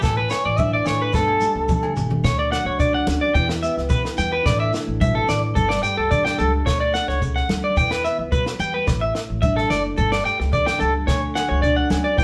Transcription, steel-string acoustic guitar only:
0.04 A2
0.31 E3
0.59 D4
0.87 A3
1.14 G2 G3 A3 D4
1.41 G3
1.70 D4
1.96 A3
2.25 D3
2.51 F#3
2.79 D4
3.07 C#4
3.35 E3 E4 G4, muted steel-string acoustic guitar stroke
3.63 B3
3.91 G4
4.18 E4
4.45 A2 E3 A3 D4 A4
4.73 E3
5.01 B2
5.28 A2
5.55 G2
5.84 G3
6.13 D4
6.40 A3
6.67 D3
7.22 C#3
7.51 D3
7.77 E3
8.06 B3
8.33 F#3
8.59 G3
8.88 A2
9.16 muted steel-string acoustic guitar stroke
9.45 D4
9.73 A3
9.99 G2
10.26 G3
10.56 D4
10.83 A3
11.09 D3
11.36 F#3
11.65 D4
11.92 C#4
12.17 E3 B3 E4 G4

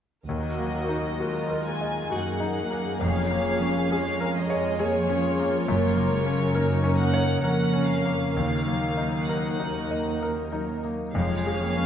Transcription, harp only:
0.28 D#3
0.59 F#3
0.90 D#4
1.21 A#4
1.50 F#4
1.81 A#4
2.11 D#4
2.42 F#3
2.72 D#4
3.02 F2
3.31 F3
3.60 G#3
3.91 C#4
4.20 A#4
4.50 C#4
4.79 G#3
5.08 F3
5.37 G#3
5.96 C#3
6.26 A#3
6.55 C#4
6.85 A#4
7.14 C#4
7.75 C#3
8.35 D#3
8.66 F#3
8.97 D#4
9.29 A#4
9.58 F#4
9.90 A#4
10.21 D#4
10.52 F#3
10.83 D#4
11.15 F2
11.46 F3
11.77 G#3

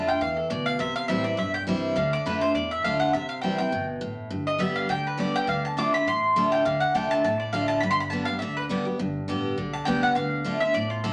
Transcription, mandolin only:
0.08 G5
0.21 F5
0.37 A4
0.50 D5
0.66 F5
0.80 E5
0.96 F5
1.08 E5
1.24 D5
1.39 E5
1.54 G5
1.96 F5
2.13 D5
2.26 B4
2.41 C5
2.55 D5
2.71 E5
2.84 F5
3.00 F#5
3.13 E5
3.29 F5
3.42 G5
3.58 G5
4.47 D#5
4.60 E5
4.76 F5
4.90 G5
5.07 B4
5.20 D5
5.36 G5
5.49 F5
5.65 A5
5.79 D6
5.94 B5
6.08 C6
6.52 G5
6.65 F5
6.80 F#5
6.95 G5
7.11 A5
7.25 A5
7.40 D5
7.53 F5
7.68 A5
7.80 B5
7.91 C6
8.00 B5
8.10 A5
8.25 F5
8.39 E5
8.57 B4
9.73 A5
9.85 G5
10.03 F#5
10.15 F5
10.60 E5
10.74 D5
10.90 F4
11.04 A4

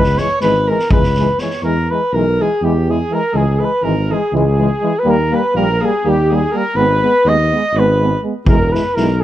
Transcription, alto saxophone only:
Already playing: B4
0.19 C#5
0.43 B4
0.68 A#4
0.92 B4
1.40 C#5
1.65 A#4
1.91 B4
2.13 A#4
2.42 G#4
2.65 G4
2.90 G#4
3.13 A#4
3.33 G#4
3.60 B4
3.84 A#4
4.12 G#4
4.36 G#4
5.00 B4
5.09 A#4
5.33 B4
5.56 A#4
5.81 G#4
6.05 G4
6.30 G#4
6.52 A#4
6.76 B4
7.27 D#5
7.77 B4
8.48 A#4
8.76 B4
8.97 A#4

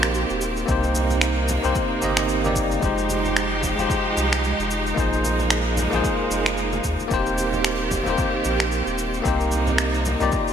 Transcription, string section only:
Already playing: D#3 C4 G4
0.68 C3 A#3 D#4
2.83 F3 G#3 G4
4.96 G#3 A#3
7.11 D#3 C4 G4
9.24 C3 A#3 D#4
10.32 D#3 F4 G4

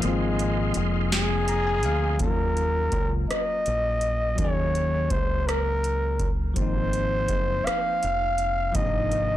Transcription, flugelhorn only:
0.04 G#3
1.13 G#4
2.21 A#4
3.30 D#5
4.38 C#5
5.11 C5
5.47 A#4
6.56 C5
7.65 F5
8.75 D#5

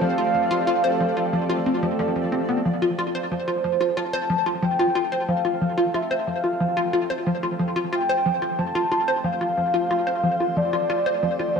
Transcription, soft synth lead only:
0.01 F5
3.31 C5
3.97 A5
4.63 G5
5.29 F5
5.95 E5
6.28 F5
7.93 G5
8.59 A5
9.25 F5
10.57 D5
11.56 C5

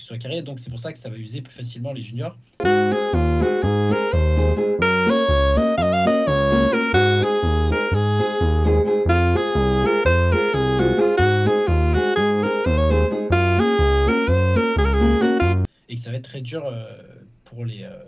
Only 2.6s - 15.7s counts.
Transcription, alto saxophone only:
2.65 F#4
2.92 G#4
3.14 F4
3.42 F#4
3.63 G#4
3.92 A#4
4.13 C5
4.82 A#4
5.10 C#5
5.57 D#5
5.77 F5
5.82 D#5
5.93 F5
6.07 D#5
6.27 C#5
6.73 A#4
6.94 F#4
7.23 G#4
7.71 A#4
7.94 G#4
9.09 F4
9.37 G#4
9.86 A#4
10.05 C5
10.32 A#4
10.54 G#4
10.79 F#4
11.00 F4
11.17 F#4
11.47 G#4
11.67 F4
11.93 F#4
12.15 G#4
12.43 A#4
12.65 C5
12.77 C#5
12.90 C5
13.32 F4
13.60 G#4
14.08 A#4
14.28 C5
14.56 A#4
14.78 G#4
14.85 A#4
14.93 G#4
15.21 F#4
15.39 F4

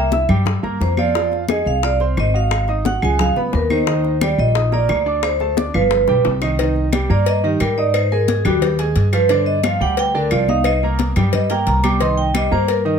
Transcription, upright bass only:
Already playing: C2
0.29 G2
0.63 G2
0.81 F2
1.66 C2
2.18 G#1
3.03 C#2
3.37 C#2
3.54 D#2
4.38 A#1
4.90 D2
5.75 G1
6.08 B1
6.25 C2
7.10 G2
7.61 G#2
8.45 D#2
8.96 G2
9.81 D2
10.32 C2
11.16 G2
11.67 C2
12.52 G2

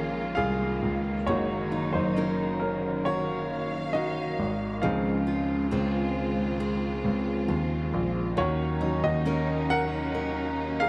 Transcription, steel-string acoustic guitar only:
Already playing: A#3 C#4 F4 G#4
0.37 F4
1.27 F#3
1.72 D#4
2.16 C#4 D#4 A#4
3.06 A#4
3.94 D#4
4.83 C#3
5.27 F4
5.71 C4 F4 G#4
6.60 G#4
7.48 F4
8.37 D#3
8.81 D#4
9.26 C#4 D#4 A#4
10.14 A#4

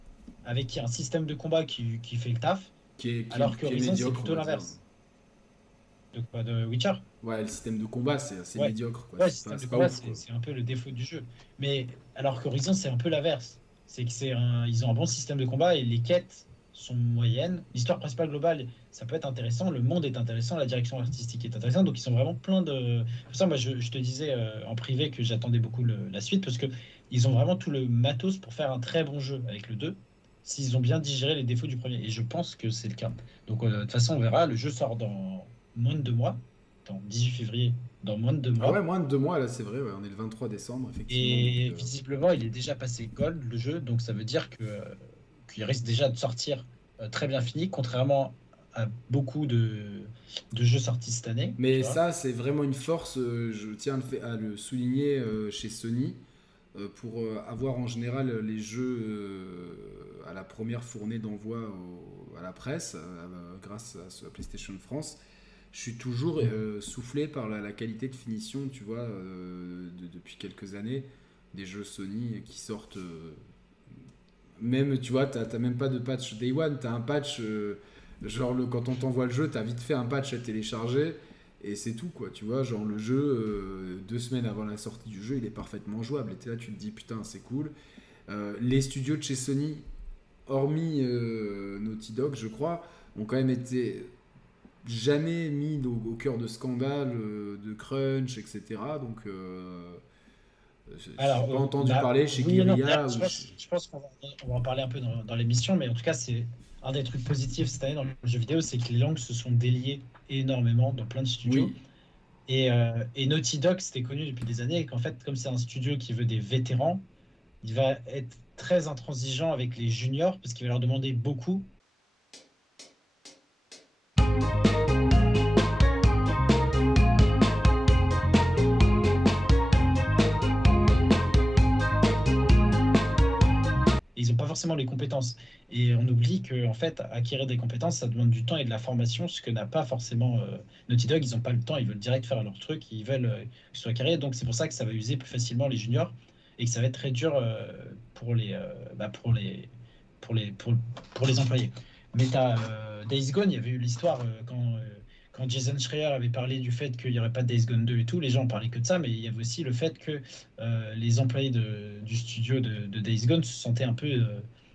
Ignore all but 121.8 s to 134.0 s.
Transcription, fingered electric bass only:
124.18 G#1
124.52 G#1
124.87 C2
125.11 A#1
125.34 G#1
126.03 G#1
126.38 C2
126.72 C2
126.96 A#1
127.19 G#1
127.88 F1
128.23 F1
128.58 A#1
128.81 G#1
129.04 F#1
129.73 F1
130.07 G#1
130.42 G#1
130.65 F#1
130.88 F1
131.57 G#1
131.92 G#1
132.26 C2
132.49 A#1
132.72 G#1
133.41 G#1
133.76 C2
133.87 C2

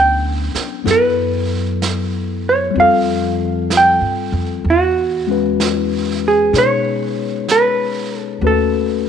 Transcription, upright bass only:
Already playing: D2
0.54 muted upright bass stroke
0.85 F#2
2.75 F2
4.01 G2
4.32 F2
4.64 E2
6.53 B2
8.41 D#2

